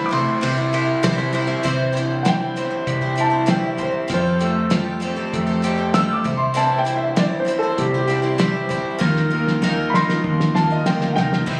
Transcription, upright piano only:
2.23 2.27 F#5 medium
2.28 3.17 G5 loud
3.20 3.49 A5 medium
3.51 3.64 G5 medium
3.66 3.80 E5 medium
3.83 4.11 C5 medium
4.14 4.72 C5 medium
5.94 6.14 E6 medium
6.13 6.34 D6 medium
6.37 6.56 C6 medium
6.56 6.76 A5 medium
6.79 6.97 G5 medium
6.97 7.17 E5 medium
7.19 7.38 D5 medium
7.40 7.59 C5 medium
7.59 7.78 A4 medium
7.78 7.96 G4 medium
7.98 9.17 G4 medium
9.90 9.93 B5 medium
9.95 10.54 C6 loud
10.55 10.69 A5 medium
10.71 10.85 D#5 medium
10.86 11.14 G5 medium
11.13 11.16 F#5 medium
11.13 11.46 G5 loud

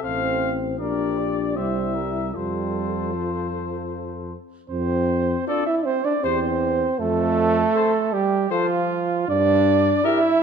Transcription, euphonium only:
0.03 0.76 C4 loud
0.79 1.58 D4 medium
1.56 2.34 G3 medium
2.35 3.15 G3 medium
3.14 4.32 F3 medium
4.70 5.44 C4 loud
5.48 5.66 D4 loud
5.67 5.87 E4 loud
5.86 6.04 C4 loud
6.05 6.13 D4 loud
6.23 7.01 C4 loud
6.99 8.14 A3 loud
8.13 8.50 G3 loud
8.51 9.27 F3 loud
9.28 10.03 D4 loud
10.04 10.43 E4 loud

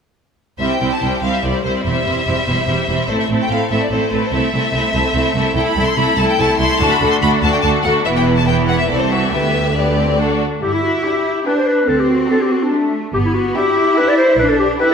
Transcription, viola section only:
0.59 0.80 G3 soft
0.59 0.80 C4 soft
0.81 1.02 G3 soft
0.81 1.02 C4 soft
1.03 1.23 G3 soft
1.03 1.23 C4 soft
1.24 1.43 G3 soft
1.24 1.43 C4 soft
1.44 1.64 G3 soft
1.44 1.64 C4 soft
1.65 1.85 G3 soft
1.65 1.85 C4 soft
1.87 2.05 G3 soft
1.87 2.06 C4 soft
2.07 2.26 G3 soft
2.07 2.26 C4 soft
2.27 2.47 G3 soft
2.27 2.47 C4 soft
2.49 2.68 G3 soft
2.49 2.68 C4 soft
2.69 2.88 G3 soft
2.69 2.88 C4 soft
2.89 3.09 G3 soft
2.89 3.09 C4 soft
3.10 3.30 A3 soft
3.10 3.30 C4 soft
3.31 3.50 A3 soft
3.31 3.50 C4 soft
3.51 3.70 A3 soft
3.51 3.70 C4 soft
3.71 3.91 A3 soft
3.71 3.91 C4 soft
3.92 4.11 A3 soft
3.92 4.11 C4 soft
4.12 4.32 A3 soft
4.12 4.32 C4 soft
4.33 4.52 A3 soft
4.33 4.53 C4 soft
4.54 4.72 A3 soft
4.54 4.72 C4 soft
4.73 4.93 A3 soft
4.73 4.93 C4 soft
4.94 5.14 A3 soft
4.94 5.14 C4 soft
5.15 5.34 A3 soft
5.15 5.34 C4 soft
5.35 5.54 A3 soft
5.35 5.55 C4 soft
5.55 5.75 A3 soft
5.55 5.75 E4 soft
5.77 5.96 A3 soft
5.77 5.96 E4 soft
5.97 6.17 A3 soft
5.97 6.17 E4 soft
6.18 6.38 A3 soft
6.18 6.38 E4 soft
6.39 6.59 A3 soft
6.39 6.59 E4 soft
6.60 6.79 A3 soft
6.60 6.80 E4 soft
6.81 7.00 A3 soft
6.81 7.00 D4 soft
7.01 7.22 A3 soft
7.01 7.22 D4 soft
7.23 7.42 A3 soft
7.23 7.43 D4 soft
7.44 7.63 A3 soft
7.44 7.63 D4 soft
7.64 7.84 A3 soft
7.64 7.84 D4 soft
7.85 8.05 A3 soft
7.85 8.05 D4 soft
8.05 8.44 E3 soft
8.05 8.44 B3 soft
8.47 8.88 E3 soft
8.47 8.88 B3 soft
8.89 9.32 E3 soft
8.89 9.31 C4 soft
9.33 9.76 D3 soft
9.33 9.75 B3 soft
9.77 10.18 D3 soft
9.77 9.98 B3 soft
9.98 10.19 C4 soft
10.19 10.41 D3 soft
10.19 10.42 D4 soft
11.04 11.36 D4 soft
11.46 11.77 D4 soft
12.30 12.61 D4 soft
12.73 13.04 D4 soft
13.56 13.86 D4 soft
13.97 14.28 D4 soft
14.80 14.94 D4 soft

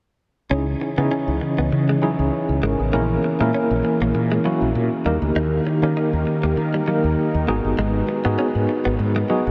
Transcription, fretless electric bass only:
0.51 0.74 C#2 medium
0.98 1.08 C#3 medium
1.28 1.38 C#2 medium
1.58 1.69 C#2 medium
1.72 1.95 C#3 medium
2.19 2.29 C#2 medium
2.49 2.59 C#2 medium
2.63 2.75 G#1 medium
2.80 2.90 A1 medium
2.93 3.16 A#1 medium
3.40 3.51 A#2 medium
3.71 3.81 A#1 medium
4.01 4.11 A#1 medium
4.14 4.37 A#2 medium
4.62 4.72 A#1 medium
4.75 4.88 A#2 medium
5.05 5.18 D#2 medium
5.22 5.32 D2 medium
5.35 5.58 D#2 medium
5.82 5.93 D#3 medium
6.13 6.23 D#2 medium
6.43 6.54 D#2 medium
6.57 6.80 D#3 medium
7.04 7.14 D#2 medium
7.34 7.45 D#2 medium
7.48 7.60 G#1 medium
7.64 7.75 G1 medium
7.78 8.01 G#1 medium
8.25 8.35 G#2 medium
8.55 8.65 G#2 medium
8.86 8.96 G#1 medium
8.99 9.22 G#2 medium
9.47 9.50 G#1 medium

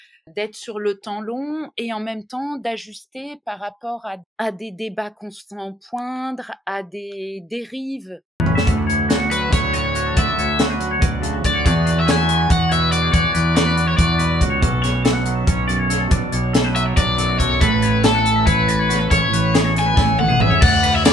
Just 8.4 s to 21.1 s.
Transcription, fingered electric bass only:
8.45 8.55 A1 medium
8.67 9.49 D2 medium
9.53 10.13 D2 medium
10.17 10.27 D2 medium
10.38 10.98 D2 medium
11.02 11.42 D2 medium
11.45 11.66 D2 medium
11.66 12.47 E2 medium
12.51 13.11 E2 medium
13.13 13.24 E2 medium
13.35 13.95 E2 medium
13.98 14.39 E2 medium
14.41 14.63 C#2 medium
14.63 15.44 B1 medium
15.48 16.08 B1 medium
16.11 16.21 B1 medium
16.33 16.93 B1 medium
16.97 17.37 B1 medium
17.40 17.61 B1 medium
17.61 18.43 A1 medium
18.47 19.07 A1 medium
19.11 19.21 A1 loud
19.32 19.93 A1 medium
19.97 20.37 A1 medium
20.39 20.50 A1 medium
20.62 21.13 D2 loud

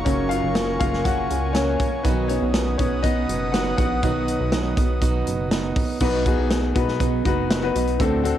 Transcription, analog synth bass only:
0.06 0.41 F#1 loud
0.44 0.78 F#1 medium
0.81 1.27 F#1 medium
1.31 1.77 C#2 medium
2.05 2.39 B1 loud
2.42 2.77 B1 loud
2.80 3.25 B1 medium
3.29 3.75 F#1 medium
3.78 4.01 A#1 loud
4.03 4.38 B1 loud
4.40 4.75 B1 medium
4.77 5.24 B1 medium
5.27 5.73 F#1 medium
6.01 6.36 B1 loud
6.39 6.73 B1 loud
6.76 7.22 B1 medium
7.25 7.71 F#1 medium
7.75 7.98 B1 medium
8.00 8.34 D2 loud

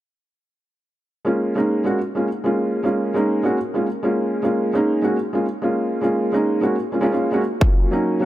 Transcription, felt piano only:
1.25 1.53 G#3 medium
1.25 1.54 A#3 medium
1.25 1.54 C#4 medium
1.25 1.54 F4 medium
1.55 1.83 G#3 medium
1.55 1.83 A#3 medium
1.55 1.83 C#4 medium
1.55 1.84 D#4 medium
1.84 1.97 G#3 medium
1.84 1.98 A#3 medium
1.84 1.98 C#4 medium
1.84 1.98 F#4 medium
2.15 2.27 G#3 medium
2.15 2.27 A#3 medium
2.15 2.27 C#4 medium
2.15 2.27 F4 medium
2.44 2.82 G#3 medium
2.44 2.82 A#3 medium
2.44 2.83 C#4 medium
2.44 2.83 F4 medium
2.83 3.12 G#3 medium
2.83 3.12 A#3 medium
2.83 3.13 C#4 medium
2.83 3.13 F4 medium
3.14 3.41 G#3 medium
3.14 3.42 A#3 medium
3.14 3.42 C#4 medium
3.14 3.42 D#4 medium
3.43 3.56 G#3 medium
3.43 3.57 A#3 medium
3.43 3.57 C#4 medium
3.43 3.57 F#4 medium
3.74 3.85 G#3 medium
3.74 3.86 A#3 medium
3.74 3.86 C#4 medium
3.74 3.86 F4 medium
4.03 4.41 G#3 medium
4.03 4.41 A#3 medium
4.03 4.41 C#4 medium
4.03 4.42 F4 medium
4.43 4.71 G#3 medium
4.43 4.71 A#3 medium
4.43 4.72 C#4 medium
4.43 4.72 F4 medium
4.73 5.00 G#3 medium
4.73 5.01 A#3 medium
4.73 5.01 C#4 medium
4.73 5.01 D#4 medium
5.02 5.15 G#3 medium
5.02 5.16 A#3 medium
5.02 5.16 C#4 medium
5.02 5.16 F#4 medium
5.33 5.44 G#3 medium
5.33 5.45 A#3 medium
5.33 5.45 C#4 medium
5.33 5.45 F4 medium
5.62 6.00 G#3 medium
5.62 6.00 A#3 medium
5.62 6.00 C#4 medium
5.62 6.01 F4 medium
6.01 6.30 G#3 medium
6.01 6.30 A#3 medium
6.01 6.31 C#4 medium
6.01 6.31 F4 medium
6.32 6.59 G#3 medium
6.32 6.60 A#3 medium
6.32 6.60 C#4 medium
6.32 6.60 D#4 medium
6.61 6.74 G#3 medium
6.61 6.75 A#3 medium
6.61 6.75 C#4 medium
6.61 6.75 F#4 medium
6.92 6.99 G#3 medium
6.92 7.00 A#3 medium
6.92 7.00 C#4 medium
6.92 7.01 F4 medium
7.01 7.10 G#3 medium
7.01 7.11 A#3 medium
7.01 7.11 C#4 medium
7.01 7.12 F4 medium
7.12 7.29 G#3 medium
7.12 7.30 A#3 medium
7.12 7.30 C#4 medium
7.12 7.30 F4 medium
7.32 7.40 G#3 medium
7.32 7.40 A#3 medium
7.32 7.41 C#4 medium
7.32 7.41 F#4 medium
7.60 7.89 F#3 medium
7.60 7.89 A#3 medium
7.60 7.90 C#4 medium
7.60 7.90 F4 medium
7.91 8.18 F#3 medium
7.91 8.19 A#3 medium
7.91 8.19 C#4 medium
7.91 8.19 D#4 medium
8.20 8.25 F#3 medium
8.20 8.25 A#3 medium
8.20 8.25 C#4 medium
8.20 8.25 F#4 medium

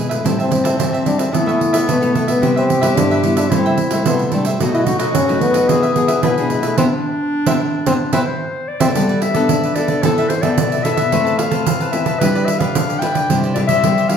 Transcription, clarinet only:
0.24 1.34 C4 medium
1.33 2.41 B3 medium
2.42 3.52 G4 loud
3.50 4.33 E4 medium
4.59 5.70 F#4 loud
5.69 6.24 G#4 loud
6.23 6.79 E4 medium
6.78 8.13 D4 loud
8.13 8.28 B4 medium
8.26 8.70 C5 medium
8.68 9.21 D5 medium
9.22 9.77 E5 medium
9.75 10.04 D5 medium
10.03 10.30 A4 medium
10.29 10.43 C5 medium
10.42 10.85 D5 medium
10.84 11.39 E5 loud
11.38 11.94 F5 medium
11.92 12.21 E5 medium
12.19 12.47 B4 loud
12.46 12.60 E5 medium
12.59 13.01 F5 medium
12.99 13.38 G5 loud
13.54 13.61 D5 medium
13.67 14.10 E5 loud
14.08 14.17 F5 medium

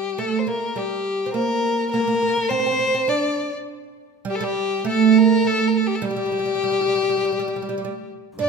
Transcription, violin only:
0.00 0.20 G4 medium
0.18 0.40 A4 medium
0.39 0.49 C5 medium
0.48 0.79 A#4 medium
0.77 1.32 G4 medium
1.33 1.87 A#4 loud
1.92 2.50 A#4 loud
2.49 3.10 C5 loud
3.09 3.53 D5 medium
4.30 4.37 G4 medium
4.35 4.45 A4 medium
4.43 4.86 G4 loud
4.88 5.19 A4 medium
5.18 5.48 A#4 loud
5.47 5.69 A4 loud
5.68 5.79 A#4 medium
5.77 5.88 A4 medium
5.86 5.96 G4 medium
5.95 6.06 A4 medium
6.05 8.09 G4 loud
8.41 8.48 D5 loud

